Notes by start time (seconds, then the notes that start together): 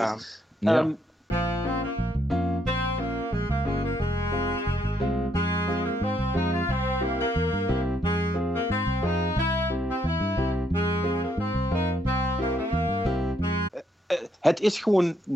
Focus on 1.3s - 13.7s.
1.31 A#1 F3
1.64 A#3 C4 C#4 F4
1.83 A#3
1.98 A#1
2.14 C#2
2.30 F2 A#3 C#4 F4
2.65 A#1 C4
2.98 A#3 C#4 F4
3.32 A#1 G#3
3.49 C#2 A#3
3.65 G1 G#3 A#3 C#4 F4
3.83 A#3
3.99 F1 G#3
4.32 G#3 C4 F4
4.66 F1
4.83 G#1
5.00 C2 G#3 C4 F4
5.34 F2 G#3
5.67 G#3 C4 F4
5.84 A#3
6.01 G#2 C4
6.18 C2
6.34 F2 G#3 C4 D#4 F4
6.53 F4
6.68 C2 C4
7.00 A#3 C4 E4 G4
7.20 A#3
7.35 E2
7.53 G2
7.69 C2 C4 E4 G4
8.02 F2 G#3
8.34 C4 F4 G#4
8.54 A#3
8.70 G#2 C4
8.86 C2
9.02 F2 C4 D#4 F4 G#4
9.36 C2 E4
9.70 C4 E4 G4
9.89 C4
10.04 E2 E4
10.20 G2
10.37 C2 C4 E4 G4
10.70 F2 G#3
11.03 C4 F4 G#4
11.23 A#3
11.37 G#2 C4
11.54 C2
11.71 F2 C4 D#4 F4 A#4
12.05 C2 C4
12.38 A#3 C4 E4 G4
12.58 A#3
12.72 E2
12.88 G2
13.05 C2 C4 E4 G4
13.39 F2 G#3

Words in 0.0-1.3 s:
ja. Ja. Ehm,